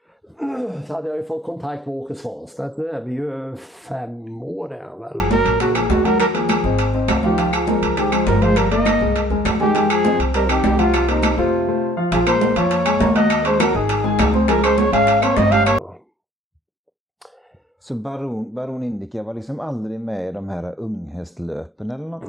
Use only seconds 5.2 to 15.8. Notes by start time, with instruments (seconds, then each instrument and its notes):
Already playing: upright bass F#1, trombone F3, trumpet G#4
5.31 trombone F#3, grand piano A#3 A#4 C#5, trumpet A#4, high bongo, high conga, low timbale
5.45 upright bass A#1, high timbale
5.60 trombone C#3, grand piano A#3 A#4 C#5, trumpet F#4, high bongo, high conga, high timbale
5.75 trombone F3, grand piano A#3 A#4 C#5, trumpet G#4, high conga, high timbale, claves
5.89 upright bass D#2, trombone C#3, trumpet F#4, high bongo, low bongo, high conga, low timbale
6.04 trombone F#3, grand piano F#3 F#4 F#5, trumpet A#4, high conga, high timbale
6.19 trombone F#3, trumpet A#4, high bongo, high conga, high timbale, claves
6.33 trombone F3, grand piano A#3 A#4 C#5, trumpet G#4, high conga, high timbale
6.49 high bongo, high conga, high timbale, low timbale, claves
6.64 upright bass G#1, grand piano C4 C5 D#5, high bongo, high conga
6.79 high bongo, high conga, high timbale
6.94 grand piano C4 C5 D#5, high bongo, high conga
7.08 upright bass C#2, high bongo, low bongo, high conga, high timbale, low timbale, claves
7.23 trombone D#3, grand piano F3 F4 F5, trumpet G4, high bongo, high conga
7.38 grand piano F3 F4 F5, high bongo, high timbale
7.53 trombone F3, trumpet G#4, high conga, high timbale, claves
7.67 trombone F3, grand piano G#3 G#4 C5, trumpet A#4, high bongo, high conga, low timbale
7.82 upright bass C#2, high timbale
7.97 trombone D#3, grand piano G#3 G#4 C5, trumpet G4, high bongo, high conga, high timbale
8.12 trombone F3, grand piano G#3 G#4 C5, trumpet G#4, high conga, high timbale, claves
8.26 upright bass G1, trombone F3, trumpet A#4, high bongo, low bongo, high conga, low timbale
8.41 grand piano F3 F4 F5, trombone G#3, trumpet C5, high conga, high timbale
8.56 trombone G3, trumpet A#4, high bongo, high conga, high timbale, claves
8.71 trombone A#3, grand piano A#3 A#4 C#5, trumpet D#5, high conga, high timbale
8.85 high bongo, high conga, high timbale, low timbale, claves
9.00 upright bass C2, grand piano G#3 G#4 A#4, high bongo, high conga
9.15 high bongo, high conga, high timbale
9.30 upright bass D#2, grand piano G#3 G#4 A#4, high bongo, high conga
9.45 upright bass F2, high bongo, low bongo, high conga, high timbale, low timbale, claves
9.60 trombone D#3, grand piano G#3 G#4 G#5, trumpet G4, high bongo, high conga
9.75 grand piano G#3 G#4 G#5, high bongo, high conga, high timbale
9.90 trombone F3, trumpet G#4, high conga, high timbale, claves
10.04 grand piano C4 C5 D#5, high bongo, high conga, low timbale
10.19 upright bass C2, high conga, high timbale
10.34 trombone G3, grand piano C4 C5 D#5, trumpet A#4, high bongo, high conga, high timbale
10.49 trombone D#3, grand piano C4 C5 D#5, trumpet G4, high conga, high timbale, claves
10.64 upright bass C2, high bongo, low bongo, high conga, low timbale
10.79 trombone C3, grand piano F#3 F#4 F#5, trumpet F4, high conga, high timbale
10.94 high bongo, high timbale, claves
11.08 trombone C3, grand piano A#3 A#4 C5, trumpet D#4, high conga, high timbale
11.23 high bongo, high conga, high timbale, low timbale, claves
11.37 upright bass F2, trombone C3, grand piano A3 A4 C5, trumpet F4, high bongo, high conga
11.67 grand piano A3 A4 C5
11.97 grand piano F3 F4 F5
12.12 upright bass A#1, grand piano F3 F4 F5, trombone F3, trumpet G#4, high bongo, high conga, high timbale
12.26 trombone G#3, grand piano A#3 A#4 A#5, trumpet C5, high conga, high timbale, claves
12.41 high bongo, high conga, low timbale
12.56 upright bass F2, grand piano F3 F4 F5, trombone A#3, trumpet C#5, high conga, high timbale
12.71 high bongo, high conga, high timbale
12.86 grand piano G#3 G#4 G#5, high conga, high timbale, claves
13.00 upright bass D#2, grand piano A#3 A#4 A#5, high bongo, low bongo, high conga, low timbale
13.15 trombone A#3, grand piano F#4 F#5 F#6, trumpet D#5, high conga, high timbale
13.30 high bongo, high conga, high timbale, claves
13.45 trombone G#3, grand piano C#4 C#5 C#6, trumpet C5, high timbale
13.60 grand piano F#3 F#4 F#5, trombone F#3, trumpet A#4, high bongo, high conga, high timbale, low timbale, claves
13.74 upright bass G#1, trombone D#3, grand piano D#4 D#5 D#6, trumpet G#4, high bongo, high conga
13.89 high bongo, high conga, high timbale
14.04 grand piano G#3 G#4 G#5, high bongo, high conga
14.18 upright bass C#2, high bongo, low bongo, high conga, high timbale, low timbale, claves
14.33 grand piano C4 C5 C6, high bongo, high conga
14.48 trombone F3, grand piano G#3 G#4 G#5, trumpet A#4, high bongo, high timbale
14.63 trombone G#3, grand piano C#4 C#5 C#6, trumpet C5, high conga, high timbale, claves
14.78 trombone G#3, trumpet C#5, high bongo, high conga, low timbale
14.92 upright bass G#1, grand piano G#3 G#4 G#5, trombone C#4, trumpet F5, high conga, high timbale
15.07 high bongo, high conga, high timbale
15.22 trombone A#3, grand piano C4 C5 C6, trumpet C#5, high conga, high timbale, claves
15.36 upright bass G1, trombone C4, grand piano C#4 C#5 C#6, trumpet D#5, high bongo, low bongo, high conga, low timbale
15.51 trombone C#4, grand piano G4 G5 G6, trumpet F5, high conga, high timbale
15.66 trombone A#3, trumpet C#5, high bongo, high conga, high timbale, claves